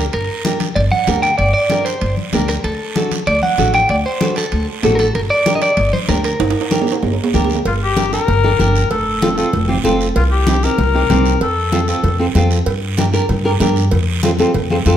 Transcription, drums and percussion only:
0.13 high conga soft
0.13 high timbale medium
0.13 long guiro medium
0.45 high conga loud
0.45 high timbale medium
0.45 short guiro medium
0.60 high conga medium
0.60 high timbale medium
0.60 short guiro medium
0.76 high conga soft
0.76 high timbale medium
0.76 long guiro medium
0.92 high conga medium
1.07 high conga medium
1.07 high timbale medium
1.07 low timbale medium
1.07 short guiro medium
1.23 high timbale medium
1.23 short guiro medium
1.38 high conga soft
1.38 high timbale medium
1.38 long guiro medium
1.70 high conga medium
1.70 high timbale medium
1.70 short guiro medium
1.86 high timbale medium
1.86 short guiro medium
2.01 high conga soft
2.01 high timbale medium
2.01 long guiro medium
2.17 high conga medium
2.33 high conga medium
2.33 high timbale medium
2.33 low timbale medium
2.33 short guiro medium
2.48 high timbale medium
2.48 short guiro medium
2.64 high conga soft
2.64 high timbale medium
2.64 long guiro medium
2.96 high conga medium
2.96 high timbale medium
2.96 short guiro medium
3.11 high conga medium
3.11 high timbale medium
3.11 short guiro medium
3.27 high conga soft
3.27 high timbale medium
3.27 long guiro medium
3.43 high conga medium
3.58 high conga medium
3.58 high timbale medium
3.58 short guiro medium
3.74 high timbale medium
3.74 short guiro medium
3.89 high conga soft
3.89 high timbale medium
3.89 long guiro medium
4.21 high conga loud
4.21 high timbale medium
4.21 short guiro medium
4.36 high timbale medium
4.36 short guiro medium
4.52 high conga soft
4.52 high timbale medium
4.52 long guiro medium
4.83 high conga medium
4.83 high timbale medium
4.83 low timbale medium
4.83 short guiro medium
4.99 high timbale medium
4.99 short guiro medium
5.15 high conga soft
5.15 high timbale medium
5.15 long guiro medium
5.46 high conga loud
5.46 high timbale medium
5.46 short guiro medium
5.62 high timbale medium
5.62 short guiro medium
5.77 high conga soft
5.77 high timbale medium
5.77 long guiro medium
5.93 high conga medium
6.08 high conga medium
6.08 high timbale medium
6.08 low timbale medium
6.08 short guiro medium
6.24 high timbale medium
6.24 short guiro medium
6.40 high conga soft
6.40 high timbale medium
6.40 long guiro medium
6.51 high timbale medium
6.61 high timbale medium
6.71 high conga medium
6.71 high timbale medium
6.71 short guiro medium
6.82 low timbale loud
6.87 short guiro medium
6.92 high timbale medium
7.03 high conga soft
7.03 low timbale medium
7.03 long guiro medium
7.13 low timbale medium
7.24 low timbale medium
7.34 high conga medium
7.34 low timbale medium
7.34 short guiro medium
7.44 low timbale medium
7.50 short guiro medium
7.55 low timbale medium
7.65 cowbell loud
7.65 high conga soft
7.65 long guiro medium
7.96 cowbell medium
7.96 high conga medium
7.96 short guiro medium
8.13 short guiro medium
8.28 cowbell medium
8.28 high conga soft
8.28 low conga medium
8.28 long guiro medium
8.44 high conga medium
8.60 cowbell medium
8.60 high conga medium
8.60 low conga medium
8.60 short guiro medium
8.76 short guiro medium
8.91 cowbell medium
8.91 high conga soft
8.91 long guiro medium
9.22 cowbell medium
9.22 high conga loud
9.22 short guiro medium
9.38 short guiro medium
9.53 cowbell medium
9.53 high conga soft
9.53 low conga medium
9.53 long guiro medium
9.69 high conga medium
9.85 cowbell medium
9.85 high conga medium
9.85 low conga medium
9.85 short guiro medium
10.01 short guiro medium
10.16 cowbell loud
10.16 high conga soft
10.16 long guiro medium
10.47 cowbell medium
10.47 high conga loud
10.47 short guiro medium
10.63 short guiro medium
10.78 cowbell medium
10.78 high conga soft
10.78 low conga medium
10.78 long guiro medium
11.10 cowbell medium
11.10 high conga medium
11.10 low conga medium
11.10 low timbale medium
11.10 short guiro medium
11.25 short guiro medium
11.41 cowbell loud
11.41 long guiro medium
11.72 cowbell medium
11.72 high conga loud
11.72 short guiro medium
11.88 short guiro medium
12.04 cowbell medium
12.04 high conga soft
12.04 low conga medium
12.04 long guiro medium
12.35 cowbell medium
12.35 high conga medium
12.35 low timbale medium
12.35 short guiro medium
12.51 short guiro medium
12.66 cowbell loud
12.66 high conga soft
12.66 long guiro medium
12.97 cowbell medium
12.97 high conga loud
12.97 short guiro medium
13.14 short guiro medium
13.29 cowbell medium
13.29 high conga soft
13.29 low conga medium
13.29 long guiro medium
13.60 cowbell medium
13.60 high conga medium
13.60 low timbale medium
13.60 short guiro medium
13.76 short guiro medium
13.91 cowbell loud
13.91 high conga soft
13.91 low conga medium
13.91 long guiro medium
14.23 cowbell medium
14.23 high conga loud
14.23 short guiro medium
14.39 high conga medium
14.39 short guiro medium
14.54 cowbell medium
14.54 high conga soft
14.54 low conga medium
14.54 long guiro medium
14.70 high conga medium
14.86 cowbell medium
14.86 high conga medium
14.86 low conga medium
14.86 short guiro medium

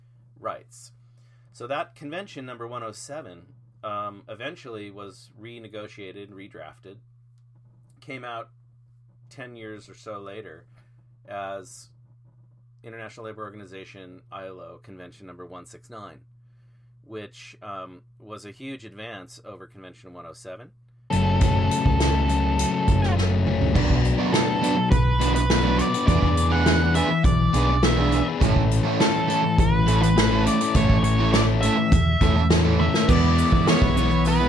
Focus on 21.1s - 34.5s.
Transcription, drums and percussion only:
21.12 closed hi-hat medium
21.41 kick loud
21.41 closed hi-hat medium
21.71 closed hi-hat medium
21.86 kick medium
22.00 snare loud
22.00 closed hi-hat medium
22.29 closed hi-hat medium
22.59 closed hi-hat medium
22.88 kick medium
22.88 closed hi-hat medium
23.03 snare soft
23.18 snare soft
23.47 mid tom medium
23.61 floor tom medium
23.76 kick loud
23.76 crash loud
23.90 kick medium
24.05 closed hi-hat medium
24.34 snare medium
24.34 closed hi-hat medium
24.64 closed hi-hat medium
24.92 kick loud
24.92 closed hi-hat medium
25.21 closed hi-hat medium
25.36 closed hi-hat medium
25.50 snare loud
25.50 closed hi-hat medium
25.79 closed hi-hat medium
25.94 closed hi-hat medium
26.08 kick loud
26.08 closed hi-hat medium
26.22 kick medium
26.37 closed hi-hat medium
26.66 snare loud
26.66 closed hi-hat medium
26.95 closed hi-hat medium
27.24 kick loud
27.24 closed hi-hat medium
27.54 closed hi-hat medium
27.83 snare loud
27.83 closed hi-hat medium
28.12 closed hi-hat medium
28.41 kick loud
28.41 closed hi-hat medium
28.56 kick medium
28.71 closed hi-hat medium
29.00 snare loud
29.00 closed hi-hat medium
29.30 closed hi-hat medium
29.58 kick loud
29.58 closed hi-hat medium
29.88 closed hi-hat medium
30.03 closed hi-hat medium
30.18 snare loud
30.18 closed hi-hat medium
30.47 closed hi-hat medium
30.61 closed hi-hat medium
30.75 kick loud
30.75 closed hi-hat medium
30.90 kick medium
31.04 closed hi-hat medium
31.34 snare loud
31.34 closed hi-hat medium
31.63 closed hi-hat medium
31.92 kick loud
31.92 closed hi-hat medium
32.21 kick medium
32.21 closed hi-hat medium
32.50 snare loud
32.50 closed hi-hat medium
32.80 high tom medium
32.94 snare medium
33.09 kick loud
33.09 crash loud
33.09 shaker medium
33.38 open hi-hat medium
33.38 shaker medium
33.52 kick medium
33.67 snare loud
33.67 open hi-hat medium
33.67 shaker medium
33.82 kick medium
33.97 open hi-hat medium
33.97 shaker medium
34.11 shaker soft
34.25 open hi-hat medium
34.25 shaker medium

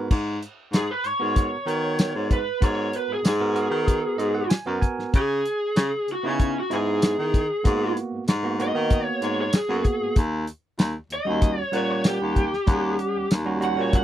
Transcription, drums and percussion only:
0.11 kick medium
0.11 crash medium
0.43 closed hi-hat medium
0.73 snare loud
0.73 closed hi-hat medium
0.73 tambourine medium
1.04 closed hi-hat medium
1.36 kick medium
1.36 closed hi-hat medium
1.68 closed hi-hat medium
1.99 snare loud
1.99 closed hi-hat medium
1.99 tambourine loud
2.31 kick medium
2.31 closed hi-hat medium
2.62 kick medium
2.62 closed hi-hat medium
2.93 closed hi-hat medium
3.25 snare loud
3.25 closed hi-hat medium
3.25 tambourine loud
3.56 closed hi-hat medium
3.88 kick medium
3.88 closed hi-hat medium
4.19 closed hi-hat medium
4.50 snare loud
4.50 closed hi-hat medium
4.50 tambourine loud
4.82 kick medium
4.82 closed hi-hat soft
4.99 snare soft
5.14 kick loud
5.14 closed hi-hat medium
5.46 closed hi-hat medium
5.76 snare loud
5.76 closed hi-hat medium
5.76 tambourine medium
6.08 closed hi-hat soft
6.39 kick medium
6.39 closed hi-hat medium
6.71 closed hi-hat medium
7.02 snare loud
7.02 closed hi-hat medium
7.02 tambourine loud
7.34 kick medium
7.34 closed hi-hat medium
7.65 kick loud
7.65 closed hi-hat medium
7.97 closed hi-hat medium
8.28 snare loud
8.28 closed hi-hat medium
8.28 tambourine loud
8.60 closed hi-hat medium
8.90 kick medium
8.90 closed hi-hat medium
9.22 closed hi-hat medium
9.53 snare loud
9.53 closed hi-hat medium
9.53 tambourine loud
9.84 kick medium
9.84 closed hi-hat medium
10.16 kick loud
10.16 closed hi-hat medium
10.47 closed hi-hat medium
10.79 snare loud
10.79 closed hi-hat medium
10.79 tambourine loud
11.10 closed hi-hat medium
11.42 kick medium
11.42 closed hi-hat medium
11.73 closed hi-hat medium
12.04 snare loud
12.04 closed hi-hat medium
12.04 tambourine loud
12.36 kick medium
12.36 closed hi-hat medium
12.53 snare soft
12.67 kick loud
12.67 closed hi-hat medium
12.99 closed hi-hat medium
13.31 snare loud
13.31 closed hi-hat medium
13.31 tambourine loud
13.62 closed hi-hat medium
13.93 kick medium
13.93 closed hi-hat medium

